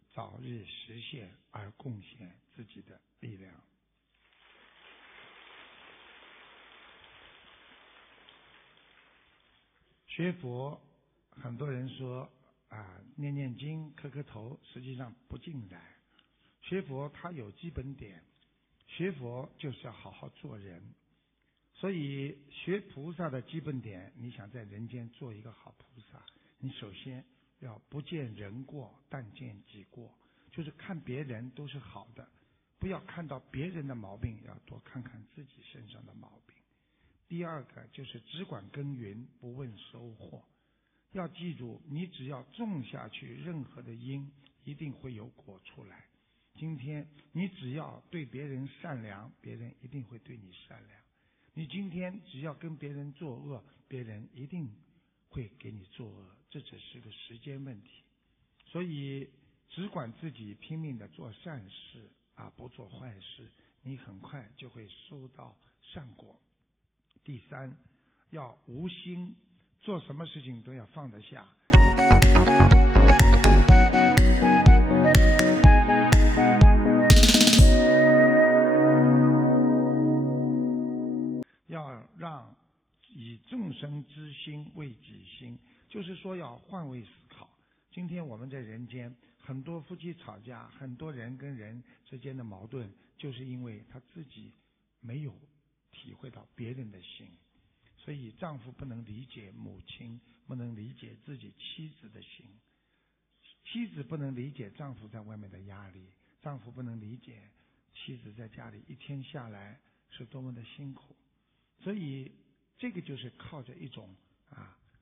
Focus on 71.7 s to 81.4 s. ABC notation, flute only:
X:1
M:4/4
L:1/16
Q:1/4=123
K:B
V:1 name="Flute"
a2 f2 z2 g2 f z2 g a z g z | f2 f2 z2 g2 f z2 d d3 z | g2 g2 z2 f2 g z2 d2 z3 | d12 z4 |
z16 |]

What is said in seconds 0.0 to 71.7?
早日实现而贡献自己的力量。学佛，很多人说啊，念念经、磕磕头，实际上不尽然。学佛它有基本点，学佛就是要好好做人，所以学菩萨的基本点，你想在人间做一个好菩萨，你首先要不见人过，但见己过，就是看别人都是好的，不要看到别人的毛病，要多看看自己身上的毛病。第二个就是只管耕耘，不问收获。要记住，你只要种下去，任何的因一定会有果出来。今天你只要对别人善良，别人一定会对你善良。你今天只要跟别人作恶，别人一定会给你作恶。这只是个时间问题。所以只管自己拼命的做善事啊，不做坏事，你很快就会收到善果。第三，要无心。做什么事情都要放得下，